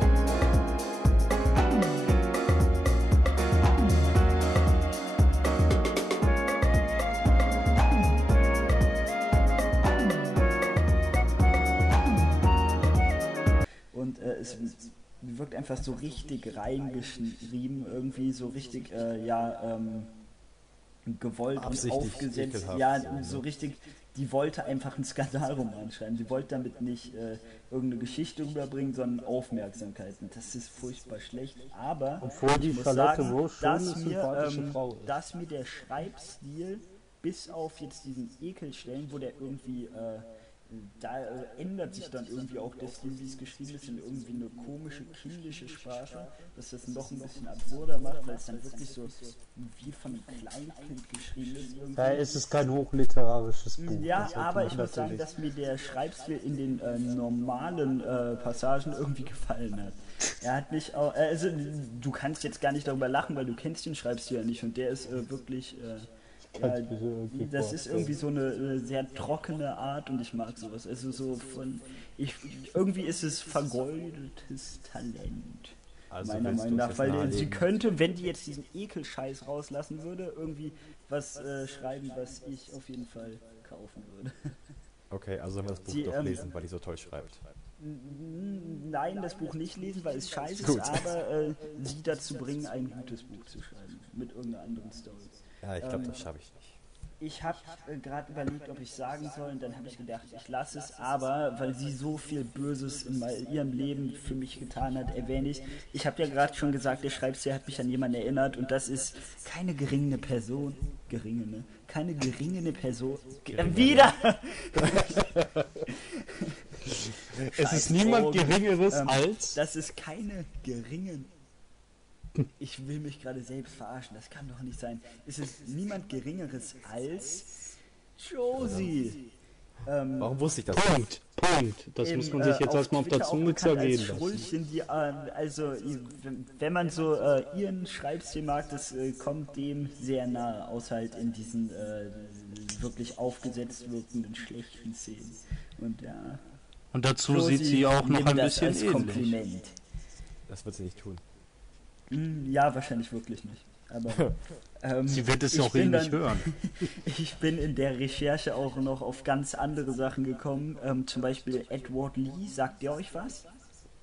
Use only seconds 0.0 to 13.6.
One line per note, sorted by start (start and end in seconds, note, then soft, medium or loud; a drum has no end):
0.00 0.38 A#1 loud
0.00 1.53 C#3 medium
0.00 0.27 G#3 loud
0.00 0.27 C4 medium
0.00 0.02 C#4 medium
0.00 0.23 C#4 medium
0.00 1.59 D#4 loud
0.00 0.35 F4 medium
0.00 0.23 G#4 loud
0.00 1.53 A#4 medium
0.00 1.55 C5 medium
0.00 1.53 G#5 medium
0.00 kick loud
0.00 shaker medium
0.16 shaker medium
0.27 1.11 G#3 medium
0.27 1.11 C4 medium
0.27 1.11 C#4 medium
0.27 0.35 E4 medium
0.27 open hi-hat medium
0.27 shaker loud
0.35 1.14 F4 loud
0.42 0.76 A#1 loud
0.42 cross-stick medium
0.42 shaker medium
0.53 kick loud
0.53 shaker medium
0.68 shaker medium
0.79 open hi-hat medium
0.79 shaker medium
0.93 shaker medium
1.05 1.41 G#1 loud
1.05 kick loud
1.05 shaker medium
1.19 shaker medium
1.30 1.57 G#3 medium
1.30 1.57 C4 medium
1.30 1.57 C#4 medium
1.30 1.57 G#4 loud
1.30 cross-stick medium
1.30 open hi-hat medium
1.30 shaker loud
1.45 1.56 A#1 medium
1.45 shaker medium
1.56 1.99 G3 loud
1.56 2.08 G3 medium
1.56 1.99 B3 medium
1.56 2.08 D4 medium
1.56 1.99 D4 medium
1.56 2.00 F#4 loud
1.56 2.08 E5 medium
1.56 2.08 F#5 medium
1.56 kick medium
1.56 clap medium
1.56 shaker medium
1.71 mid tom medium
1.71 shaker medium
1.82 cross-stick loud
1.82 open hi-hat medium
1.82 shaker loud
1.97 shaker medium
2.08 2.29 F#3 loud
2.08 6.19 F#3 medium
2.08 2.30 A#3 medium
2.08 6.18 C#4 medium
2.08 2.30 C#4 medium
2.08 2.30 F4 loud
2.08 6.19 D#5 medium
2.08 6.19 F5 medium
2.08 kick loud
2.08 shaker medium
2.23 shaker medium
2.34 3.17 F#3 medium
2.34 3.18 A#3 medium
2.34 3.18 C#4 medium
2.34 3.18 F4 medium
2.34 cross-stick medium
2.34 open hi-hat medium
2.34 shaker loud
2.49 2.82 D#2 medium
2.49 cross-stick medium
2.49 shaker medium
2.60 kick loud
2.60 shaker medium
2.75 shaker medium
2.86 3.10 A#1 medium
2.86 cross-stick medium
2.86 open hi-hat medium
2.86 shaker medium
3.00 shaker medium
3.12 3.48 C#2 loud
3.12 kick loud
3.12 shaker medium
3.26 cross-stick loud
3.26 shaker medium
3.37 4.01 F#3 loud
3.37 4.01 A#3 medium
3.37 4.01 C#4 medium
3.37 4.02 F4 loud
3.37 open hi-hat medium
3.37 shaker loud
3.52 3.63 D#2 loud
3.52 shaker medium
3.64 3.87 C#2 loud
3.64 kick medium
3.64 clap medium
3.64 shaker medium
3.78 mid tom medium
3.78 shaker medium
3.90 4.13 D#2 loud
3.90 open hi-hat medium
3.90 shaker loud
4.04 shaker medium
4.15 4.52 D#2 loud
4.15 4.36 F#3 loud
4.15 4.37 A#3 medium
4.15 4.37 C#4 medium
4.15 4.37 F#4 loud
4.15 kick loud
4.15 shaker medium
4.30 shaker medium
4.41 5.24 F#3 medium
4.41 5.25 A#3 medium
4.41 5.25 C#4 medium
4.41 5.25 D#4 medium
4.41 open hi-hat medium
4.41 shaker medium
4.56 4.89 D#2 medium
4.56 cross-stick loud
4.56 shaker medium
4.67 kick loud
4.67 shaker medium
4.82 shaker medium
4.93 open hi-hat medium
4.93 shaker medium
5.07 shaker medium
5.19 5.55 C#2 medium
5.19 kick loud
5.19 shaker medium
5.33 shaker medium
5.44 6.08 F#3 medium
5.44 6.08 A#3 medium
5.44 6.08 C#4 medium
5.44 6.08 D#4 loud
5.44 cross-stick medium
5.44 open hi-hat medium
5.44 shaker loud
5.59 5.70 D#2 medium
5.59 shaker medium
5.71 kick medium
5.71 snare medium
5.71 shaker medium
5.85 snare medium
5.85 shaker medium
5.97 snare loud
5.97 open hi-hat medium
5.97 shaker loud
6.11 snare loud
6.11 shaker medium
6.22 9.81 C#3 medium
6.22 7.05 G#3 medium
6.22 7.06 A#3 medium
6.22 9.81 A#3 medium
6.22 7.06 C#4 medium
6.22 7.06 F4 medium
6.22 9.81 G#4 medium
6.22 9.81 A#4 medium
6.22 6.66 C#5 medium
6.22 8.27 F5 medium
6.22 kick loud
6.22 shaker medium
6.37 shaker medium
6.48 cross-stick medium
6.48 shaker medium
6.62 7.02 A#1 medium
6.62 7.03 D#5 medium
6.62 cross-stick medium
6.62 shaker medium
6.74 kick medium
6.74 shaker medium
6.88 shaker medium
6.99 7.23 G#1 medium
6.99 7.27 F5 medium
6.99 cross-stick medium
6.99 shaker medium
7.14 shaker medium
7.25 7.62 A#1 loud
7.25 8.09 G#3 medium
7.25 8.09 C4 medium
7.25 8.09 C#4 medium
7.25 8.10 D#4 medium
7.25 7.81 F5 loud
7.25 kick loud
7.25 shaker medium
7.40 cross-stick loud
7.40 shaker medium
7.52 shaker loud
7.66 7.77 C#2 medium
7.66 shaker medium
7.77 8.01 A#1 loud
7.77 8.19 G#5 loud
7.77 kick medium
7.77 clap medium
7.77 shaker medium
7.92 mid tom medium
7.92 shaker medium
8.03 8.27 C#2 loud
8.03 shaker medium
8.18 shaker medium
8.29 8.65 A#1 loud
8.29 9.12 G#3 medium
8.29 9.13 A#3 medium
8.29 9.13 C#4 medium
8.29 9.13 F4 medium
8.29 8.67 C#5 medium
8.29 9.83 D#5 medium
8.29 kick loud
8.29 shaker medium
8.43 shaker medium
8.55 shaker medium
8.69 9.03 A#1 loud
8.69 9.10 D#5 medium
8.69 cross-stick medium
8.69 shaker medium
8.81 kick medium
8.81 shaker medium
8.95 shaker medium
9.07 9.48 F5 loud
9.07 shaker medium
9.21 shaker medium
9.32 9.69 G#1 loud
9.32 9.84 G#3 medium
9.32 9.85 C4 medium
9.32 9.85 C#4 medium
9.32 9.85 D#4 medium
9.32 kick loud
9.32 shaker medium
9.47 9.61 F5 medium
9.47 shaker medium
9.59 9.87 D#5 medium
9.59 cross-stick medium
9.59 shaker loud
9.73 9.83 A#1 medium
9.73 shaker medium
9.84 10.27 G3 medium
9.84 10.36 G3 medium
9.84 10.27 B3 medium
9.84 10.36 D4 medium
9.84 10.27 D4 medium
9.84 10.36 F#4 medium
9.84 10.27 F#4 medium
9.84 10.36 B4 medium
9.84 10.25 D5 medium
9.84 10.36 E5 medium
9.84 kick medium
9.84 clap medium
9.84 shaker medium
9.99 mid tom medium
9.99 shaker medium
10.10 cross-stick medium
10.10 shaker loud
10.25 shaker medium
10.36 13.64 D#3 medium
10.36 11.19 F#3 medium
10.36 11.19 A#3 medium
10.36 13.64 C#4 medium
10.36 11.20 C#4 medium
10.36 13.64 D#4 medium
10.36 11.20 F4 medium
10.36 12.41 A#4 medium
10.36 10.79 C#5 loud
10.36 13.64 D#5 medium
10.36 kick loud
10.36 shaker medium
10.51 shaker medium
10.62 cross-stick medium
10.62 shaker medium
10.76 11.10 D#2 loud
10.76 11.15 D#5 loud
10.76 cross-stick medium
10.76 shaker medium
10.88 kick loud
10.88 shaker medium
11.03 shaker medium
11.14 11.37 A#1 medium
11.14 11.21 F#5 loud
11.14 cross-stick medium
11.14 shaker medium
11.28 shaker medium
11.39 11.76 C#2 loud
11.39 12.23 F3 medium
11.39 12.23 F#3 medium
11.39 12.23 A#3 medium
11.39 12.23 C#4 medium
11.39 11.94 F#5 loud
11.39 kick loud
11.39 shaker medium
11.54 cross-stick medium
11.54 shaker medium
11.66 shaker medium
11.80 11.93 D#2 medium
11.80 shaker medium
11.91 12.15 C#2 loud
11.91 12.32 G#5 loud
11.91 kick medium
11.91 clap medium
11.91 shaker medium
12.06 mid tom medium
12.06 shaker medium
12.17 12.41 D#2 loud
12.17 shaker loud
12.32 shaker medium
12.42 12.79 D#2 loud
12.42 13.26 F#3 medium
12.42 13.26 A#3 medium
12.42 13.27 C#4 medium
12.42 13.27 F#4 medium
12.42 13.64 G#4 medium
12.42 12.73 A#5 loud
12.42 kick loud
12.42 shaker medium
12.57 shaker medium
12.69 shaker medium
12.83 13.17 D#2 loud
12.83 cross-stick medium
12.83 shaker medium
12.95 13.12 F#5 loud
12.95 kick loud
12.95 shaker medium
13.09 13.38 D#5 medium
13.09 shaker medium
13.21 shaker medium
13.35 13.64 C#5 medium
13.35 shaker medium
13.46 13.59 C#2 medium
13.46 13.64 F#3 medium
13.46 13.64 A#3 medium
13.46 13.64 C#4 medium
13.46 13.64 D#4 medium
13.46 kick loud
13.46 shaker medium
13.61 13.64 D#2 medium
13.61 shaker medium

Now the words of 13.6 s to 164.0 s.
und äh, es wirkt einfach so richtig reingeschrieben, irgendwie so richtig, äh, ja, ähm, gewollt und aufgesetzt. Ja, so, richtig, die wollte einfach einen Skandalroman schreiben. Die wollte damit nicht äh, irgendeine Geschichte rüberbringen, sondern Aufmerksamkeit. Und das ist furchtbar schlecht. Aber Obwohl die ich muss Charlotte sagen, dass mir, ähm, dass mir der Schreibstil bis auf jetzt diesen Ekelstellen, wo der irgendwie äh, da äh, ändert sich dann irgendwie auch der Stil, wie es geschrieben ist, in irgendwie eine komische, kindische Sprache, dass das noch ein bisschen absurder macht, weil es dann wirklich so wie von einem Kleinkind geschrieben ist. Irgendwie. Da ist es kein hochliterarisches Buch. Ja, das aber ich muss sagen, dass mir der Schreibstil in den äh, normalen äh, Passagen irgendwie gefallen hat. Er hat mich auch, äh, also du kannst jetzt gar nicht darüber lachen, weil du kennst den Schreibstil ja nicht und der ist äh, wirklich, äh, ja, das ist irgendwie so eine sehr trockene Art und ich mag sowas. Also so von, ich, irgendwie ist es vergoldetes Talent. Also meiner Meinung nach, weil sie nahelegen? könnte, wenn die jetzt diesen Ekelscheiß rauslassen würde, irgendwie was äh, schreiben, was ich auf jeden Fall kaufen würde. Okay, also das Buch Sie, doch ähm, lesen, weil die so toll schreibt. Nein, das Buch nicht lesen, weil es scheiße ist, aber äh, sie dazu bringen, ein gutes Buch zu schreiben. Mit irgendeiner anderen Story. Ja, ich glaube, ähm, das schaffe ich nicht. Ich habe äh, gerade überlegt, ob ich sagen soll, und dann habe ich gedacht, ich lasse es, aber weil sie so viel Böses in ihrem Leben für mich getan hat, erwähne ich. Ich habe ja gerade schon gesagt, der Schreibstil hat mich an jemanden erinnert und das ist keine geringene Person. Geringe, ne? Keine geringene Person. Ge äh, wieder! Es ist niemand. Geringeres Ähm, als. Das ist keine geringen. Ich will mich gerade selbst verarschen, das kann doch nicht sein. Es ist niemand Geringeres als Josie. Ähm, Warum wusste ich das? Punkt. Punkt. Das eben, muss man sich äh, jetzt erstmal auf der Zunge zergehen lassen. Schrullchen, die, äh, also wenn- man so äh, ihren Schreibstil mag, das äh, kommt dem sehr nahe, außer halt in diesen äh, wirklich aufgesetzt wirkenden schlechten Szenen. Und ja, Und dazu Josie, sieht sie auch noch ein das bisschen als ähnlich. Kompliment. Das wird sie nicht tun. Hm, Ja, wahrscheinlich wirklich nicht. Aber ähm, Sie wird es auch eh nicht hören. Ich bin in der Recherche auch noch auf ganz andere Sachen gekommen. Ähm, zum Beispiel Edward Lee, sagt ihr euch was?